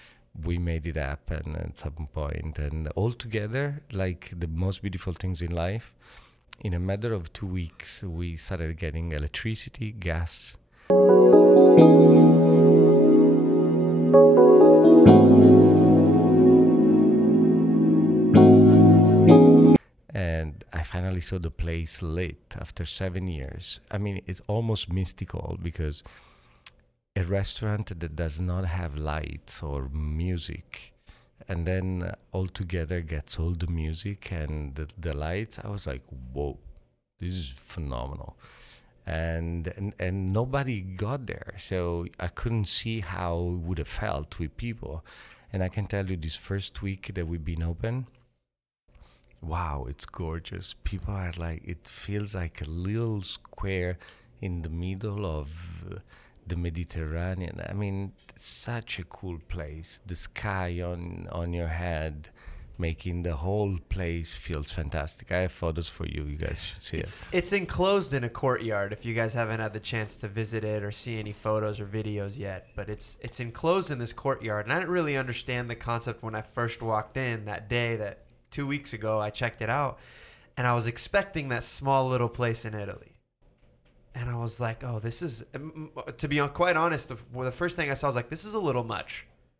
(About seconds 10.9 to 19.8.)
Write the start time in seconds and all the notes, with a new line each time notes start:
Already playing: G#4 C#5
11.09 F#4 B4
11.33 D#4 G#4
11.56 C#4 F#4
11.77 E3 B3 C#4 D#4 G#4
14.14 G#4 C#5
14.37 F#4 B4
14.61 D#4 G#4
14.84 B3 E4
15.05 G#2 E3 A3 C4 D#4 F#4
18.34 G#2 E3 A3 C4 D#4 F#4
19.27 E3 B3 C#4 D#4 G#4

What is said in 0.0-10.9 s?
we made it happen at some point. And altogether, like the most beautiful things in life in a matter of two weeks, we started getting electricity, gas,